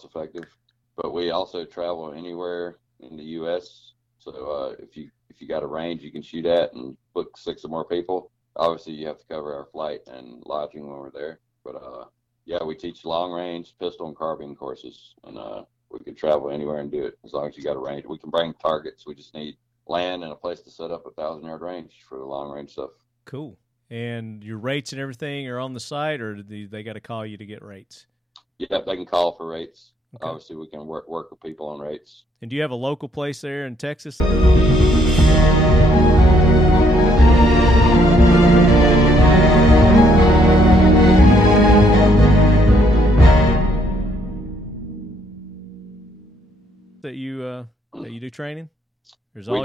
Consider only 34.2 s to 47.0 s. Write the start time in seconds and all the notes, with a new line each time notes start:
Already playing: D#3 D#4 D#5, cymbal swell
34.20 D#1 F#3 A#3 F#4 D#6
34.30 D#2 D#3 A#3
34.43 D#2 D#3 A#3 F#4, taiko
34.55 D#2 F#3 D#4, taiko mid
34.67 D#2 D#3 A#3 D#4, taiko mid
34.80 D#2 D#3 A#3 F#4, taiko
34.93 D#2 F#3 A#3 D#4
35.06 D#2 D#3 F#3 A#3
35.17 D#1 D#2 D#3 F#3 A#3 D#4 F#4 A#4 D#5, taiko, impact
35.30 D#3 F#3 F#4 D#5
35.43 F#3 A#3 D#4 A#4
35.55 D#3 F#3 F#4 D#5
35.68 D#3 F#3 A#3 D#4 A#4, taiko
35.80 D#3 F#3 F#4 D#5, taiko low-mid
35.93 F#3 G#3 A#3 D#4 A#4 G#5
36.06 D#3 F#3 F#4 D#5
36.18 D#3 F#3 A#3 D#4 A#4 F#5, taiko
36.31 D#3 F#3 F#4 D#5
36.43 F#3 A#3 D#4 A#4
36.57 D#3 F#3 F#4 D#5
36.68 D#3 F#3 A#3 D#4 A#4, taiko
36.81 D#3 F#3 D#4 F#4 D#5
36.93 F#3 G#3 A#3 D#4 A#4 G#5
37.05 D#3 F#3 F#4 D#5
37.17 D1 D2 D3 F3 A#3 D4 F4 A#4 A#5, taiko
37.30 F3 D4 F4 D5
37.42 D3 A#3 D4 A#4
37.54 F3 D4 F4 D5
37.68 D3 A#3 D4 A#4, taiko
37.80 F3 D4 F4 D5, taiko low-mid
37.93 D3 F3 A#3 D4 A#4 F5
38.05 F3 D4 F4 D5
38.17 D3 F3 A#3 D4 A#4 F5, taiko
38.30 F3 D4 F4 D5
38.42 D3 A#3 D4 F4 A#4
38.55 F3 D4 F4 D5
38.67 D3 A#3 D4 A#4 D5, taiko
38.80 F3 D4 F4 A#4 D5
38.92 D3 A#3 D4 A#4
39.04 F3 D4 F4 D5
39.16 D#1 D#2 A#2 D#3 F#3 A#3 D#4 F#4 A#4 D#5, taiko
39.29 F#3 D#4 F#4
39.42 D#3 A#3 D#4 F#4 A#4
39.54 F#3 D#4 F#4
39.68 D#3 A#3 F#4 A#4, taiko
39.79 F#3 D#4 F#4, taiko low-mid
39.92 D#3 G#3 A#3 F#4 A#4 G#5
40.04 F#3 D#4 F#4
40.17 D#3 F#3 A#3 F#4 A#4 F#5, taiko
40.30 F#3 D#4 F#4
40.42 D#3 A#3 F#4 A#4
40.55 F#3 D#4 F#4
40.67 D#3 A#3 F#4 A#4, taiko
40.79 F#3 D#4 F#4
40.92 D#3 F#3 A#3 D#4 F#4 A#4 F#5
41.05 F#3 D#4 F#4
41.18 G#1 G#2 D#3 G#3 B3 G#4 G#5, taiko
41.30 G#3 B3 D#4 B4
41.43 D#3 B3 G#4
41.55 G#3 D#4 B4
41.68 D#3 G#3 B3 G#4, taiko
41.81 G#3 D#4 B4, taiko low-mid
41.92 D#3 B3 G#4 D#5
42.05 G#3 D#4 B4
42.18 D#3 G#3 B3 G#4 D#5, taiko
42.30 G#3 D#4 B4
42.42 D#3 B3 D#4 G#4
42.55 G#3 D#4 B4
42.68 B2 D#3 G#3 B3 G#4 B4, taiko
42.80 G#3 D#4 G#4 B4
42.93 D#3 B3 G#4
43.05 G#3 B3 D#4 B4
43.18 D#1 D#2 A#2 D#3 F#3 A#3 D#4 A#4 D#5, taiko, impact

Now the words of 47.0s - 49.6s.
that you uh, that you do training? There's we all